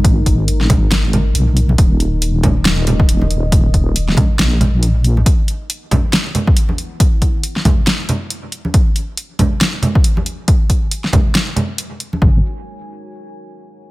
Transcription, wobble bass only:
X:1
M:4/4
L:1/8
Q:"Swing 16ths" 1/4=138
K:G#m
V:1 name="Wobble bass" clef=bass
G,,, G,,,2 G,,,3 B,,,2 | D,,,6 D,,,2- | D,,, D,,,2 z A,,,4 | z8 |
z8 | z8 | z8 | G,,, z6 z |]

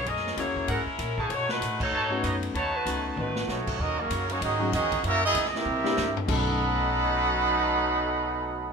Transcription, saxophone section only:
X:1
M:4/4
L:1/8
Q:"Swing" 1/4=193
K:Bmix
V:1 name="Saxophone section"
[CG^Ad]2 [^A,EGc]2 [G,CEA]3 [E,A,CG] | [A,DFc] [A,DFB]2 [DFAc]4 z | [A,DFc] [A,DFB]2 z [A,DFB]3 z | z8 |
z8 | z8 | z8 |]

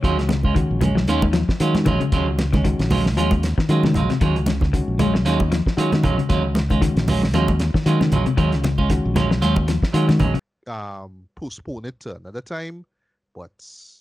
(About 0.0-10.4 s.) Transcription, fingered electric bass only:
X:1
M:4/4
L:1/16
Q:"Swing 16ths" 1/4=115
K:Ebm
V:1 name="Fingered electric bass" clef=bass
E,, D,,4 B,,,3 E,,3 z E,2 B,,, z | E,, D,,4 B,,,3 E,,3 z E,2 B,,, z | E,, D,,4 B,,,3 E,,3 z E,2 B,,, z | E,, D,,4 B,,,3 E,,3 z E,2 B,,, z |
E,, D,,4 B,,,3 E,,3 z E,2 B,,, z |]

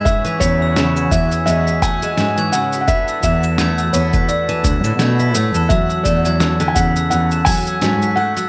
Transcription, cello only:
X:1
M:4/4
L:1/16
Q:"Swing 16ths" 1/4=85
K:Emix
V:1 name="Cello" clef=bass
z2 E,,3 z E,, z E,, z3 G,, z3 | z2 E,,3 z E,, z3 D,, A,, B,,2 A,, E,, | z2 E,,3 z E,, z E,, z3 G,, z3 |]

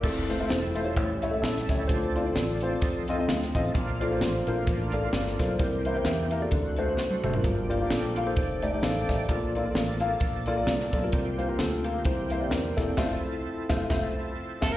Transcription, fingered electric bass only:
X:1
M:4/4
L:1/8
Q:"Swing" 1/4=130
K:F
V:1 name="Fingered electric bass" clef=bass
F,,,2 E,,,2 A,,,2 B,,, ^C,, | D,,2 A,,,2 F,,2 D,, A,,, | B,,,2 A,,, B,,, A,,,2 G,,, =B,,, | C,,2 E,,2 D,,2 C,, ^F,,, |
G,,,2 B,,,2 F,,,2 A,,, A,,, | B,,,2 A,,,2 B,,,2 C,, =B,,, | C,,2 D,,2 C,,2 E,, E,,, | F,,, z2 F,,, F,,, z2 F,,, |]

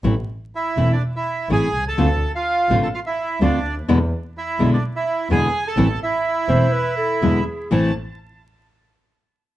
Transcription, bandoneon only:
X:1
M:4/4
L:1/16
Q:1/4=125
K:Am
V:1 name="Bandoneon"
z4 [Ee]3 [Dd]2 [Ee]3 [^G^g]3 [Aa]- | [Aa]3 [Ff]4 [Aa] [Ff] [Ee]3 [Dd]3 z | z4 [Ee]3 [Dd]2 [Ee]3 [^G^g]3 [Aa]- | [Aa]2 [Ee]12 z2 |
a2 z12 z2 |]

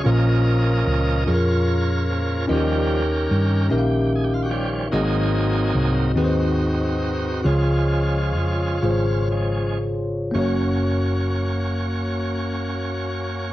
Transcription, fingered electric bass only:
X:1
M:6/8
L:1/8
Q:3/8=48
K:F#
V:1 name="Fingered electric bass" clef=bass
A,,,2 C,, E,,3 | D,,2 =G,, A,,,3 | G,,,2 ^B,,, D,,3 | C,,2 E,, G,,,3 |
F,,,6 |]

